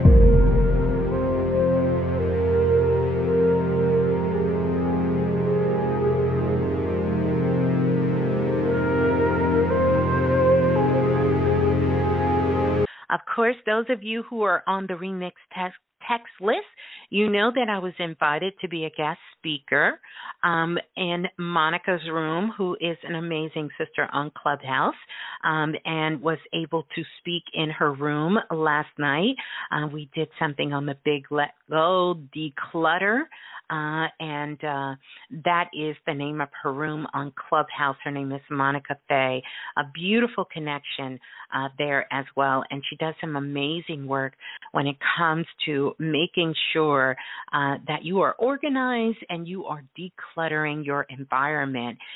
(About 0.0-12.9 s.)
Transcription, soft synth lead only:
\new Staff \with { instrumentName = "Soft synth lead" } { \time 4/4 \key f \minor \tempo 4 = 56 bes'4 c''4 bes'4 bes'4 | aes'4 aes'2 r4 | bes'4 c''4 aes'4 aes'4 | }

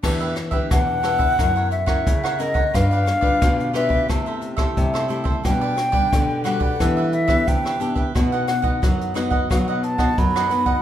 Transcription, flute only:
\new Staff \with { instrumentName = "Flute" } { \time 4/4 \key e \minor \tempo 4 = 89 r4 fis''4. e''4 dis''8 | f''4. e''8 r2 | g''4. fis''4 e''8 g''4 | r8 fis''8 r4 fis''8 a''8 b''4 | }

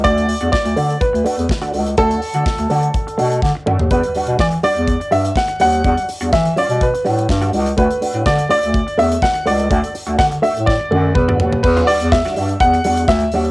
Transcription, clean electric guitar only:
\new Staff \with { instrumentName = "Clean electric guitar" } { \time 4/4 \key e \minor \tempo 4 = 124 <a d' fis'>8 r16 <a d' fis'>16 r8 <a d' fis'>8 r8 <a d' fis'>8 r16 <a d' fis'>16 <a d' fis'>16 r16 | <a d' fis'>8 r16 <a d' fis'>16 r8 <a d' fis'>8 r8 <a d' fis'>8 r8 <a d' fis'>8 | <g d' fis'>8 <g d' fis'>16 <g d' fis'>16 r8 <g d' fis'>8 r8 <g d' fis'>8 r8 <g d' fis'>8 | <g d' fis'>8 r16 <g d' fis'>16 r8 <g d' fis'>8 r8 <g d' fis'>8 r16 <g d' fis'>16 <g d' fis'>16 r16 |
<a d' fis'>8 <a d' fis'>16 <a d' fis'>16 r8 <a d' fis'>8 r8 <a d' fis'>8 r8 <a d' fis'>8 | <a d' fis'>8 r16 <a d' fis'>16 r8 <a d' fis'>8 r8 <a d' fis'>8 r16 <a d' fis'>16 <a d' fis'>16 r16 | r16 <g d' fis'>16 <g d' fis'>16 r8 <g d' fis'>16 <g d' fis'>8 r8 <g d' fis'>16 <g d' fis'>16 r8 <g d' fis'>8 | }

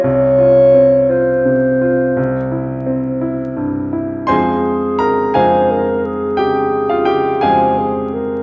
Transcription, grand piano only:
<<
  \new Staff \with { instrumentName = "Grand piano" } { \time 12/8 \key f \minor \tempo 4. = 57 c,8 f'8 c'8 f'8 c8 f'8 c,8 e'8 c'8 e'8 g,8 e'8 | <c'' aes'' c'''>4 <bes' bes''>8 <aes' f'' aes''>4. <g' g''>8. <f' f''>16 <g' g''>8 <aes' f'' aes''>4. | }
  \new Staff \with { instrumentName = "Grand piano" } { \time 12/8 \key f \minor r1. | <f, aes c' f'>4. <f, aes c' f'>2. <f, aes c' f'>4. | }
>>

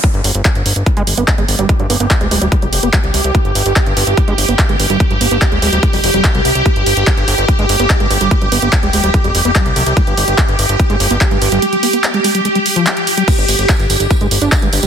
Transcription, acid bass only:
\new Staff \with { instrumentName = "Acid bass" } { \clef bass \time 4/4 \tempo 4 = 145 g16 r2 aes16 r16 b16 r16 aes16 r16 g16 | aes16 g16 b16 b16 r16 aes16 aes16 g16 aes16 g16 r16 b16 g16 r8. | g16 r2 aes16 r16 b16 r16 aes16 r16 g16 | aes16 g16 b16 b16 r16 aes16 aes16 g16 aes16 g16 r16 g16 g'16 g16 r8 |
g16 r2 aes16 r16 b16 r16 aes16 r16 g16 | aes16 g16 b16 b16 r16 aes16 aes16 g16 aes16 g16 r16 b16 g8 f16 r16 | g16 r2 aes16 r16 b16 r16 aes16 r16 g16 | aes16 g16 b16 b16 r16 aes16 aes16 g16 aes16 g16 r16 f16 d'16 r8 g16 |
g16 r2 aes16 r16 d'16 r16 aes16 r16 g16 | }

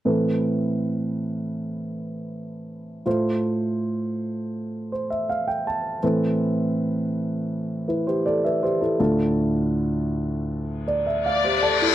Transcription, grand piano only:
\new Staff \with { instrumentName = "Grand piano" } { \time 4/4 \key a \minor \tempo 4 = 80 << { r1 | r2 r8 c''16 e''16 f''16 g''16 a''8 | r2 r8 <e' b'>16 <g' c''>16 <a' d''>16 <b' e''>16 <g' c''>16 <e' a'>16~ | <e' a'>16 r2 r16 d''16 e''16 f''16 <g' c''>16 <a' d'' a''>16 <e' a'>16 | } \\ { <a, e c' a' b'>1 | <a, a f' a' c''>1 | <a, e c' a' b'>1 | <d, a, d' f' a'>1 | } >> }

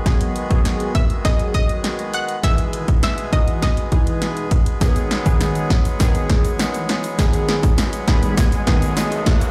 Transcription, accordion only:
<<
  \new Staff \with { instrumentName = "Accordion" } { \time 4/4 \key b \major \tempo 4 = 101 <dis fis' gis'>1 | <b, gis'>1 | <fis gis'>1~ | <fis gis'>1 | }
  \new Staff \with { instrumentName = "Accordion" } { \time 4/4 \key b \major <gis b>1~ | <gis b>1~ | <gis b>1~ | <gis b>1 | }
>>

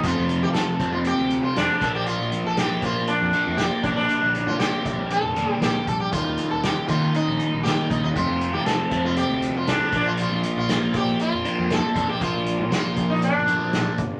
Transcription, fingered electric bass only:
\new Staff \with { instrumentName = "Fingered electric bass" } { \clef bass \time 4/4 \key bes \major \tempo 4 = 118 f,16 f,8 f8. f,8. d,8 r16 f,16 r16 bes,,8~ | bes,,16 bes,,16 r16 bes,,8 r16 bes,8 r16 f,16 r16 f,8 r16 bes,,16 bes,,16 | r16 bes,,8 bes,8. bes,,8. f,,8 r16 bes,,16 r16 bes,,8 | ees,16 ees,16 r16 ees,8 r16 ees8 r16 bes,,16 r16 bes,,8 r16 bes,,16 ees,16 |
f,16 f,8 f8. f,8. d,8 r16 c,16 r16 bes,,8~ | bes,,16 bes,,16 r16 bes,,8 r16 bes,8 r16 f,16 r16 f,8 r16 f,16 bes,,16 | r16 bes,,8 bes,8. bes,,8. g,,8 r16 bes,,16 r16 g,,8 | }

